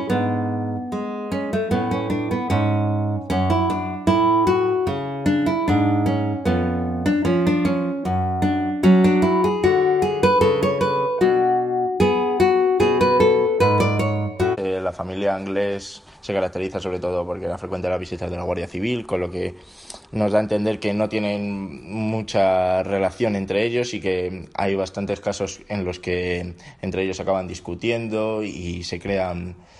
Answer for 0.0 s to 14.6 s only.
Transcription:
0.10 G#2 B3 D4
0.92 G#3
1.32 C#4
1.53 A3
1.71 A2 B3 C#4
1.91 C#4
2.10 D4
2.31 B3
2.50 G#2 C#4
3.30 F#2 C#4
3.50 E4
3.70 D4
4.07 A2 E4
4.47 F#4
4.87 C#3 C#4
5.26 D4
5.46 E4
5.68 G#2 D4
6.06 C#4
6.45 F2 B3 C#4
7.06 D4
7.25 F3 C#4
7.47 D4
7.65 C#4
8.05 F#2 C#4
8.42 D4
8.83 F#3 C#4
9.04 D4
9.22 E4
9.44 G#4
9.64 D3 D4 F#4
10.02 G#4
10.23 B4
10.41 C#3 A4
10.63 C#5
10.81 B4
11.21 B2 D4 F#4
12.00 B3 G#4
12.40 F#4
12.80 B2 C#4 G#4
13.01 B4
13.20 A4
13.60 G#2 B4
13.80 D5
13.99 C#5
14.39 A2 C#4 F#4

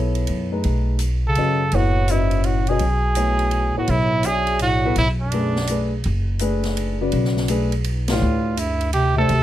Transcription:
Already playing: B1 B3 E4 A4 C#5
0.15 ride
0.27 F#2, ride
0.52 A3 D#4 G#4 B4
0.64 B1, ride
0.99 hi-hat pedal, ride
1.26 C#3 A4
1.35 F#2 C#4 F#4 B4 D#5, ride
1.72 F#1 A2 B3 E4 F#4 A4 C#5, ride
2.08 G#2 C#4 E4 F#4 B4 D#5, hi-hat pedal, ride
2.31 ride
2.44 A2 F#4, ride
2.67 B2 C#4 F#4 G#4 B4 D#5, ride
2.79 B1, ride
3.15 A3 B3 E4 C#5, hi-hat pedal, ride
3.39 ride
3.51 ride
3.76 A2 B3 E4 F#4 A4 C#5, muted upright bass stroke
3.87 B1 A2 E4, ride
4.23 B2 D4 G#4 C#5, hi-hat pedal, ride
4.27 E5
4.47 ride
4.59 A2 F#4, ride
4.85 B3 E4 A4 B4
4.96 B1 A2 E4, ride
5.21 F#2 D4
5.32 A3 D4 G#4 B4, ride
5.56 snare
5.67 A3 D4 G#4 B4, hi-hat pedal, ride
6.04 F#1, ride
6.39 A3 D4 G#4 B4, hi-hat pedal, ride
6.63 snare, ride
6.77 ride
7.01 C#3 F#4 B4 D5
7.12 B1, ride
7.25 snare
7.37 snare
7.48 A3 D4 G#4 B4, hi-hat pedal, ride
7.72 ride
7.84 ride
8.08 A2 A3 D4 F4 G4 B4, snare, ride
8.22 D2
8.57 G2 E4, hi-hat pedal, ride
8.81 ride
8.93 C3 G4, ride
9.16 C3 A3 D4 G4 A4 C5
9.29 D2, ride

